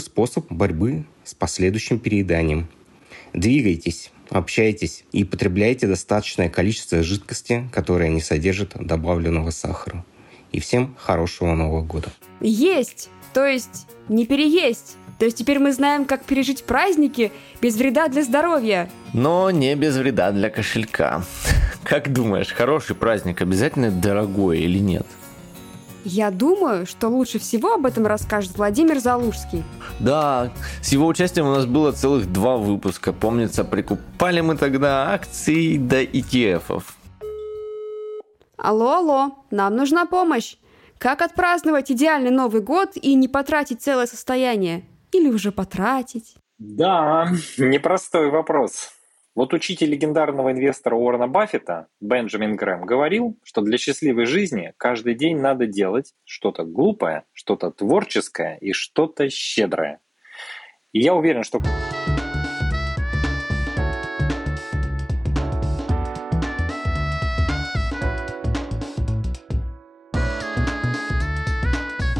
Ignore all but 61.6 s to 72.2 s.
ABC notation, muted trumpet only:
X:1
M:4/4
L:1/16
Q:"Swing 16ths" 1/4=113
K:Dlyd
V:1 name="Muted trumpet"
A2 e2 f4 e2 d6 | c4 A6 z6 | z4 d2 e6 f2 e B- | B3 z12 z |
B2 G6 A3 B3 c2 |]